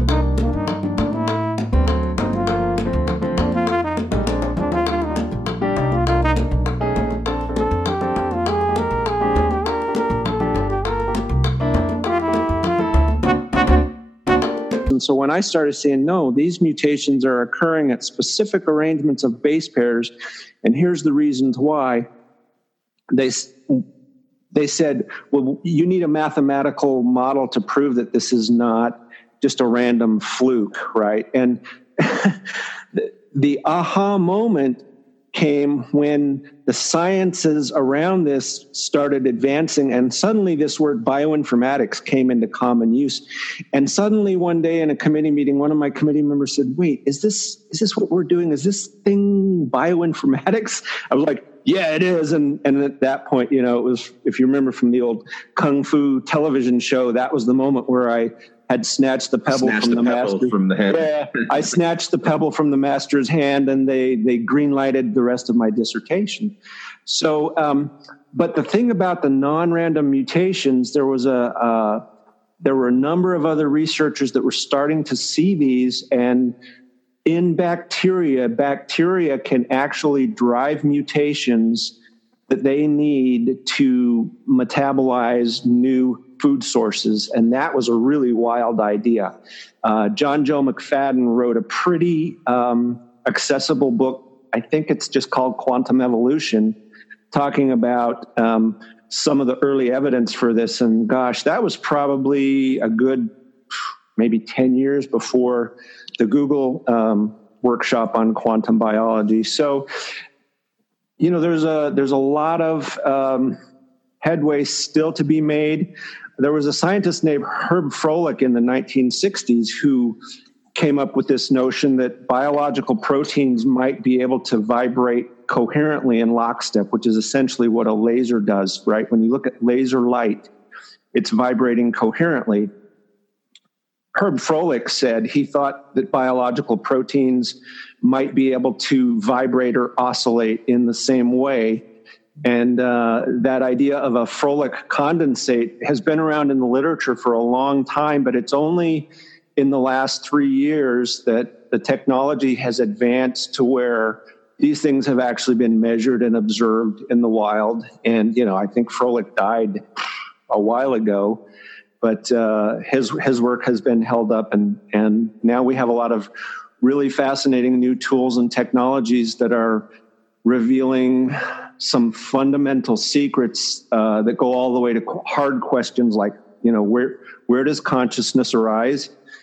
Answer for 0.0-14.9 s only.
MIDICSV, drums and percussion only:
0, 0, Header, 1, 2, 480
1, 0, Start_track
1, 0, Tempo, 298656
1, 135, Time_signature, 4, 2, 24, 8
1, 23952, End_track
2, 0, Start_track
2, 0, Title_t, "Drums"
2, 133, Note_on_c, 9, 63, 34
2, 139, Note_on_c, 9, 60, 71
2, 293, Note_off_c, 9, 63, 0
2, 300, Note_off_c, 9, 60, 0
2, 370, Note_on_c, 9, 63, 35
2, 531, Note_off_c, 9, 63, 0
2, 606, Note_on_c, 9, 63, 94
2, 612, Note_on_c, 9, 60, 55
2, 767, Note_off_c, 9, 63, 0
2, 772, Note_off_c, 9, 60, 0
2, 848, Note_on_c, 9, 63, 33
2, 1009, Note_off_c, 9, 63, 0
2, 1083, Note_on_c, 9, 63, 35
2, 1083, Note_on_c, 9, 64, 83
2, 1087, Note_on_c, 9, 60, 57
2, 1243, Note_off_c, 9, 63, 0
2, 1243, Note_off_c, 9, 64, 0
2, 1247, Note_off_c, 9, 60, 0
2, 1335, Note_on_c, 9, 63, 36
2, 1335, Note_on_c, 9, 64, 76
2, 1496, Note_off_c, 9, 63, 0
2, 1496, Note_off_c, 9, 64, 0
2, 1569, Note_on_c, 9, 63, 76
2, 1579, Note_on_c, 9, 60, 61
2, 1579, Note_on_c, 9, 61, 73
2, 1730, Note_off_c, 9, 63, 0
2, 1740, Note_off_c, 9, 60, 0
2, 1740, Note_off_c, 9, 61, 0
2, 1814, Note_on_c, 9, 63, 77
2, 1975, Note_off_c, 9, 63, 0
2, 2053, Note_on_c, 9, 60, 70
2, 2061, Note_on_c, 9, 63, 35
2, 2213, Note_off_c, 9, 60, 0
2, 2222, Note_off_c, 9, 63, 0
2, 2305, Note_on_c, 9, 63, 32
2, 2465, Note_off_c, 9, 63, 0
2, 2540, Note_on_c, 9, 60, 58
2, 2541, Note_on_c, 9, 63, 89
2, 2700, Note_off_c, 9, 60, 0
2, 2701, Note_off_c, 9, 63, 0
2, 2786, Note_on_c, 9, 63, 35
2, 2789, Note_on_c, 9, 60, 33
2, 2946, Note_off_c, 9, 63, 0
2, 2950, Note_off_c, 9, 60, 0
2, 3016, Note_on_c, 9, 60, 60
2, 3021, Note_on_c, 9, 63, 33
2, 3177, Note_off_c, 9, 60, 0
2, 3181, Note_off_c, 9, 63, 0
2, 3266, Note_on_c, 9, 60, 35
2, 3274, Note_on_c, 9, 63, 38
2, 3427, Note_off_c, 9, 60, 0
2, 3435, Note_off_c, 9, 63, 0
2, 3505, Note_on_c, 9, 60, 71
2, 3505, Note_on_c, 9, 61, 79
2, 3517, Note_on_c, 9, 63, 80
2, 3666, Note_off_c, 9, 60, 0
2, 3666, Note_off_c, 9, 61, 0
2, 3678, Note_off_c, 9, 63, 0
2, 3747, Note_on_c, 9, 60, 33
2, 3751, Note_on_c, 9, 63, 76
2, 3908, Note_off_c, 9, 60, 0
2, 3912, Note_off_c, 9, 63, 0
2, 3975, Note_on_c, 9, 60, 74
2, 3998, Note_on_c, 9, 63, 34
2, 4136, Note_off_c, 9, 60, 0
2, 4159, Note_off_c, 9, 63, 0
2, 4236, Note_on_c, 9, 63, 31
2, 4397, Note_off_c, 9, 63, 0
2, 4466, Note_on_c, 9, 60, 61
2, 4468, Note_on_c, 9, 63, 93
2, 4626, Note_off_c, 9, 60, 0
2, 4628, Note_off_c, 9, 63, 0
2, 4707, Note_on_c, 9, 63, 33
2, 4868, Note_off_c, 9, 63, 0
2, 4939, Note_on_c, 9, 63, 35
2, 4939, Note_on_c, 9, 64, 82
2, 4946, Note_on_c, 9, 60, 58
2, 5100, Note_off_c, 9, 63, 0
2, 5100, Note_off_c, 9, 64, 0
2, 5107, Note_off_c, 9, 60, 0
2, 5184, Note_on_c, 9, 63, 38
2, 5184, Note_on_c, 9, 64, 81
2, 5344, Note_off_c, 9, 63, 0
2, 5344, Note_off_c, 9, 64, 0
2, 5421, Note_on_c, 9, 63, 86
2, 5427, Note_on_c, 9, 60, 68
2, 5427, Note_on_c, 9, 61, 79
2, 5582, Note_off_c, 9, 63, 0
2, 5588, Note_off_c, 9, 60, 0
2, 5588, Note_off_c, 9, 61, 0
2, 5662, Note_on_c, 9, 63, 76
2, 5823, Note_off_c, 9, 63, 0
2, 5901, Note_on_c, 9, 60, 71
2, 5917, Note_on_c, 9, 63, 34
2, 6062, Note_off_c, 9, 60, 0
2, 6078, Note_off_c, 9, 63, 0
2, 6149, Note_on_c, 9, 63, 33
2, 6310, Note_off_c, 9, 63, 0
2, 6384, Note_on_c, 9, 63, 91
2, 6385, Note_on_c, 9, 60, 57
2, 6545, Note_off_c, 9, 60, 0
2, 6545, Note_off_c, 9, 63, 0
2, 6617, Note_on_c, 9, 60, 87
2, 6778, Note_off_c, 9, 60, 0
2, 6865, Note_on_c, 9, 60, 82
2, 6865, Note_on_c, 9, 63, 75
2, 7026, Note_off_c, 9, 60, 0
2, 7026, Note_off_c, 9, 63, 0
2, 7107, Note_on_c, 9, 61, 90
2, 7268, Note_off_c, 9, 61, 0
2, 7344, Note_on_c, 9, 64, 95
2, 7504, Note_off_c, 9, 64, 0
2, 7582, Note_on_c, 9, 64, 73
2, 7584, Note_on_c, 9, 61, 90
2, 7743, Note_off_c, 9, 64, 0
2, 7745, Note_off_c, 9, 61, 0
2, 7820, Note_on_c, 9, 60, 72
2, 7833, Note_on_c, 9, 63, 33
2, 7980, Note_off_c, 9, 60, 0
2, 7994, Note_off_c, 9, 63, 0
2, 8061, Note_on_c, 9, 60, 32
2, 8075, Note_on_c, 9, 63, 33
2, 8222, Note_off_c, 9, 60, 0
2, 8235, Note_off_c, 9, 63, 0
2, 8295, Note_on_c, 9, 60, 57
2, 8311, Note_on_c, 9, 63, 92
2, 8456, Note_off_c, 9, 60, 0
2, 8472, Note_off_c, 9, 63, 0
2, 8540, Note_on_c, 9, 60, 33
2, 8555, Note_on_c, 9, 63, 34
2, 8700, Note_off_c, 9, 60, 0
2, 8716, Note_off_c, 9, 63, 0
2, 8782, Note_on_c, 9, 60, 65
2, 8789, Note_on_c, 9, 63, 35
2, 8789, Note_on_c, 9, 64, 77
2, 8943, Note_off_c, 9, 60, 0
2, 8950, Note_off_c, 9, 63, 0
2, 8950, Note_off_c, 9, 64, 0
2, 9031, Note_on_c, 9, 63, 35
2, 9191, Note_off_c, 9, 63, 0
2, 9266, Note_on_c, 9, 60, 33
2, 9266, Note_on_c, 9, 61, 82
2, 9266, Note_on_c, 9, 63, 35
2, 9426, Note_off_c, 9, 60, 0
2, 9426, Note_off_c, 9, 61, 0
2, 9426, Note_off_c, 9, 63, 0
2, 9508, Note_on_c, 9, 63, 65
2, 9517, Note_on_c, 9, 60, 35
2, 9669, Note_off_c, 9, 63, 0
2, 9677, Note_off_c, 9, 60, 0
2, 9754, Note_on_c, 9, 60, 67
2, 9914, Note_off_c, 9, 60, 0
2, 9991, Note_on_c, 9, 63, 33
2, 10004, Note_on_c, 9, 60, 32
2, 10152, Note_off_c, 9, 63, 0
2, 10164, Note_off_c, 9, 60, 0
2, 10228, Note_on_c, 9, 63, 93
2, 10241, Note_on_c, 9, 60, 56
2, 10389, Note_off_c, 9, 63, 0
2, 10401, Note_off_c, 9, 60, 0
2, 10477, Note_on_c, 9, 60, 33
2, 10638, Note_off_c, 9, 60, 0
2, 10705, Note_on_c, 9, 60, 62
2, 10708, Note_on_c, 9, 63, 34
2, 10865, Note_off_c, 9, 60, 0
2, 10869, Note_off_c, 9, 63, 0
2, 10965, Note_on_c, 9, 63, 37
2, 11126, Note_off_c, 9, 63, 0
2, 11188, Note_on_c, 9, 60, 34
2, 11188, Note_on_c, 9, 61, 80
2, 11204, Note_on_c, 9, 63, 86
2, 11348, Note_off_c, 9, 60, 0
2, 11348, Note_off_c, 9, 61, 0
2, 11365, Note_off_c, 9, 63, 0
2, 11419, Note_on_c, 9, 60, 35
2, 11445, Note_on_c, 9, 63, 72
2, 11580, Note_off_c, 9, 60, 0
2, 11606, Note_off_c, 9, 63, 0
2, 11667, Note_on_c, 9, 60, 69
2, 11687, Note_on_c, 9, 63, 34
2, 11828, Note_off_c, 9, 60, 0
2, 11848, Note_off_c, 9, 63, 0
2, 11908, Note_on_c, 9, 60, 33
2, 11923, Note_on_c, 9, 63, 33
2, 12069, Note_off_c, 9, 60, 0
2, 12084, Note_off_c, 9, 63, 0
2, 12156, Note_on_c, 9, 60, 54
2, 12159, Note_on_c, 9, 63, 94
2, 12317, Note_off_c, 9, 60, 0
2, 12319, Note_off_c, 9, 63, 0
2, 12400, Note_on_c, 9, 60, 34
2, 12410, Note_on_c, 9, 63, 32
2, 12561, Note_off_c, 9, 60, 0
2, 12571, Note_off_c, 9, 63, 0
2, 12628, Note_on_c, 9, 60, 66
2, 12644, Note_on_c, 9, 63, 35
2, 12644, Note_on_c, 9, 64, 78
2, 12789, Note_off_c, 9, 60, 0
2, 12804, Note_off_c, 9, 63, 0
2, 12804, Note_off_c, 9, 64, 0
2, 12873, Note_on_c, 9, 63, 37
2, 12873, Note_on_c, 9, 64, 75
2, 13033, Note_off_c, 9, 63, 0
2, 13033, Note_off_c, 9, 64, 0
2, 13118, Note_on_c, 9, 60, 34
2, 13118, Note_on_c, 9, 61, 76
2, 13123, Note_on_c, 9, 63, 34
2, 13279, Note_off_c, 9, 60, 0
2, 13279, Note_off_c, 9, 61, 0
2, 13283, Note_off_c, 9, 63, 0
2, 13356, Note_on_c, 9, 60, 35
2, 13364, Note_on_c, 9, 63, 64
2, 13517, Note_off_c, 9, 60, 0
2, 13525, Note_off_c, 9, 63, 0
2, 13601, Note_on_c, 9, 63, 33
2, 13602, Note_on_c, 9, 60, 68
2, 13762, Note_off_c, 9, 63, 0
2, 13763, Note_off_c, 9, 60, 0
2, 13838, Note_on_c, 9, 60, 32
2, 13849, Note_on_c, 9, 63, 35
2, 13999, Note_off_c, 9, 60, 0
2, 14010, Note_off_c, 9, 63, 0
2, 14078, Note_on_c, 9, 60, 55
2, 14078, Note_on_c, 9, 63, 92
2, 14239, Note_off_c, 9, 60, 0
2, 14239, Note_off_c, 9, 63, 0
2, 14315, Note_on_c, 9, 60, 33
2, 14476, Note_off_c, 9, 60, 0
2, 14558, Note_on_c, 9, 63, 36
2, 14561, Note_on_c, 9, 60, 61
2, 14718, Note_off_c, 9, 63, 0
2, 14722, Note_off_c, 9, 60, 0
2, 14805, Note_on_c, 9, 63, 35
2, 14966, Note_off_c, 9, 63, 0
2, 15044, Note_on_c, 9, 63, 81
2, 15049, Note_on_c, 9, 60, 34
2, 15049, Note_on_c, 9, 61, 81
2, 15205, Note_off_c, 9, 63, 0
2, 15210, Note_off_c, 9, 60, 0
2, 15210, Note_off_c, 9, 61, 0
2, 15281, Note_on_c, 9, 63, 82
2, 15290, Note_on_c, 9, 60, 35
2, 15441, Note_off_c, 9, 63, 0
2, 15451, Note_off_c, 9, 60, 0
2, 15518, Note_on_c, 9, 63, 34
2, 15530, Note_on_c, 9, 60, 69
2, 15679, Note_off_c, 9, 63, 0
2, 15690, Note_off_c, 9, 60, 0
2, 15753, Note_on_c, 9, 63, 34
2, 15779, Note_on_c, 9, 60, 34
2, 15914, Note_off_c, 9, 63, 0
2, 15940, Note_off_c, 9, 60, 0
2, 15989, Note_on_c, 9, 63, 94
2, 16011, Note_on_c, 9, 60, 60
2, 16150, Note_off_c, 9, 63, 0
2, 16172, Note_off_c, 9, 60, 0
2, 16233, Note_on_c, 9, 63, 34
2, 16253, Note_on_c, 9, 60, 32
2, 16394, Note_off_c, 9, 63, 0
2, 16414, Note_off_c, 9, 60, 0
2, 16480, Note_on_c, 9, 63, 35
2, 16480, Note_on_c, 9, 64, 83
2, 16486, Note_on_c, 9, 60, 60
2, 16640, Note_off_c, 9, 63, 0
2, 16640, Note_off_c, 9, 64, 0
2, 16646, Note_off_c, 9, 60, 0
2, 16716, Note_on_c, 9, 63, 36
2, 16716, Note_on_c, 9, 64, 75
2, 16877, Note_off_c, 9, 63, 0
2, 16877, Note_off_c, 9, 64, 0
2, 16967, Note_on_c, 9, 60, 33
2, 16967, Note_on_c, 9, 61, 79
2, 16971, Note_on_c, 9, 63, 36
2, 17128, Note_off_c, 9, 60, 0
2, 17128, Note_off_c, 9, 61, 0
2, 17132, Note_off_c, 9, 63, 0
2, 17197, Note_on_c, 9, 60, 33
2, 17358, Note_off_c, 9, 60, 0
2, 17439, Note_on_c, 9, 63, 37
2, 17441, Note_on_c, 9, 60, 66
2, 17600, Note_off_c, 9, 63, 0
2, 17602, Note_off_c, 9, 60, 0
2, 17673, Note_on_c, 9, 60, 32
2, 17682, Note_on_c, 9, 63, 33
2, 17834, Note_off_c, 9, 60, 0
2, 17843, Note_off_c, 9, 63, 0
2, 17915, Note_on_c, 9, 60, 59
2, 17917, Note_on_c, 9, 63, 94
2, 18076, Note_off_c, 9, 60, 0
2, 18078, Note_off_c, 9, 63, 0
2, 18154, Note_on_c, 9, 60, 31
2, 18314, Note_off_c, 9, 60, 0
2, 18392, Note_on_c, 9, 60, 63
2, 18395, Note_on_c, 9, 63, 34
2, 18553, Note_off_c, 9, 60, 0
2, 18556, Note_off_c, 9, 63, 0
2, 18636, Note_on_c, 9, 63, 37
2, 18797, Note_off_c, 9, 63, 0
2, 18869, Note_on_c, 9, 63, 85
2, 18875, Note_on_c, 9, 60, 35
2, 18875, Note_on_c, 9, 61, 82
2, 19029, Note_off_c, 9, 63, 0
2, 19036, Note_off_c, 9, 60, 0
2, 19036, Note_off_c, 9, 61, 0
2, 19107, Note_on_c, 9, 63, 79
2, 19114, Note_on_c, 9, 60, 36
2, 19268, Note_off_c, 9, 63, 0
2, 19275, Note_off_c, 9, 60, 0
2, 19349, Note_on_c, 9, 63, 35
2, 19351, Note_on_c, 9, 60, 71
2, 19510, Note_off_c, 9, 63, 0
2, 19512, Note_off_c, 9, 60, 0
2, 19602, Note_on_c, 9, 60, 31
2, 19604, Note_on_c, 9, 63, 34
2, 19762, Note_off_c, 9, 60, 0
2, 19765, Note_off_c, 9, 63, 0
2, 19824, Note_on_c, 9, 63, 91
2, 19829, Note_on_c, 9, 60, 59
2, 19985, Note_off_c, 9, 63, 0
2, 19989, Note_off_c, 9, 60, 0
2, 20069, Note_on_c, 9, 63, 34
2, 20075, Note_on_c, 9, 60, 36
2, 20230, Note_off_c, 9, 63, 0
2, 20236, Note_off_c, 9, 60, 0
2, 20300, Note_on_c, 9, 63, 35
2, 20300, Note_on_c, 9, 64, 83
2, 20316, Note_on_c, 9, 60, 64
2, 20461, Note_off_c, 9, 63, 0
2, 20461, Note_off_c, 9, 64, 0
2, 20477, Note_off_c, 9, 60, 0
2, 20547, Note_on_c, 9, 63, 39
2, 20547, Note_on_c, 9, 64, 74
2, 20707, Note_off_c, 9, 63, 0
2, 20707, Note_off_c, 9, 64, 0
2, 20785, Note_on_c, 9, 63, 34
2, 20799, Note_on_c, 9, 60, 32
2, 20799, Note_on_c, 9, 61, 84
2, 20946, Note_off_c, 9, 63, 0
2, 20960, Note_off_c, 9, 60, 0
2, 20960, Note_off_c, 9, 61, 0
2, 21023, Note_on_c, 9, 60, 36
2, 21027, Note_on_c, 9, 63, 67
2, 21184, Note_off_c, 9, 60, 0
2, 21188, Note_off_c, 9, 63, 0
2, 21262, Note_on_c, 9, 63, 99
2, 21267, Note_on_c, 9, 61, 96
2, 21423, Note_off_c, 9, 63, 0
2, 21428, Note_off_c, 9, 61, 0
2, 21741, Note_on_c, 9, 63, 101
2, 21747, Note_on_c, 9, 61, 96
2, 21901, Note_off_c, 9, 63, 0
2, 21908, Note_off_c, 9, 61, 0
2, 21977, Note_on_c, 9, 61, 93
2, 21981, Note_on_c, 9, 63, 100
2, 22137, Note_off_c, 9, 61, 0
2, 22142, Note_off_c, 9, 63, 0
2, 22942, Note_on_c, 9, 61, 102
2, 22942, Note_on_c, 9, 63, 95
2, 23102, Note_off_c, 9, 61, 0
2, 23103, Note_off_c, 9, 63, 0
2, 23178, Note_on_c, 9, 60, 74
2, 23338, Note_off_c, 9, 60, 0
2, 23412, Note_on_c, 9, 63, 35
2, 23425, Note_on_c, 9, 60, 32
2, 23573, Note_off_c, 9, 63, 0
2, 23586, Note_off_c, 9, 60, 0
2, 23647, Note_on_c, 9, 63, 97
2, 23669, Note_on_c, 9, 60, 60
2, 23807, Note_off_c, 9, 63, 0
2, 23830, Note_off_c, 9, 60, 0
2, 23897, Note_on_c, 9, 63, 33
2, 23901, Note_on_c, 9, 60, 34
2, 23952, Note_off_c, 9, 60, 0
2, 23952, Note_off_c, 9, 63, 0
2, 23952, End_track
0, 0, End_of_file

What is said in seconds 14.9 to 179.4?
And so when I started saying, no, these mutations are occurring at specific arrangements of base pairs, and here's the reasons why, they, they said, well, you need a mathematical model to prove that this is not just a random fluke, right? And the, the aha moment came when the sciences around this started advancing and suddenly this word bioinformatics came into common use. And suddenly one day in a committee meeting one of my committee members said wait is this is this what we're doing? Is this thing bioinformatics? I was like yeah it is. And and at that point you know it was if you remember from the old kung fu television show that was the moment where i had snatched the pebble snatched from the, the master. From the hand. Yeah, I snatched the pebble from the master's hand, and they they green lighted the rest of my dissertation. So, um, but the thing about the non-random mutations, there was a uh, there were a number of other researchers that were starting to see these, and in bacteria, bacteria can actually drive mutations that they need to metabolize new food sources. And that was a really wild idea. Uh, Johnjoe McFadden wrote a pretty um, accessible book. I think it's just called Quantum Evolution, talking about um, some of the early evidence for this. And gosh, that was probably a good maybe 10 years before the Google um, workshop on quantum biology. So, you know, there's a there's a lot of um, headway still to be made there was a scientist named Herb Froelich in the 1960s who came up with this notion that biological proteins might be able to vibrate coherently in lockstep, which is essentially what a laser does, right? When you look at laser light, it's vibrating coherently. Herb Froelich said he thought that biological proteins might be able to vibrate or oscillate in the same way and uh, that idea of a Froelich condensate has been around in the literature for a long time, but it's only in the last three years that the technology has advanced to where these things have actually been measured and observed in the wild. And, you know, I think Froelich died a while ago, but uh, his, his work has been held up, and, and now we have a lot of really fascinating new tools and technologies that are revealing some fundamental secrets uh, that go all the way to hard questions like, you know, where where does consciousness arise?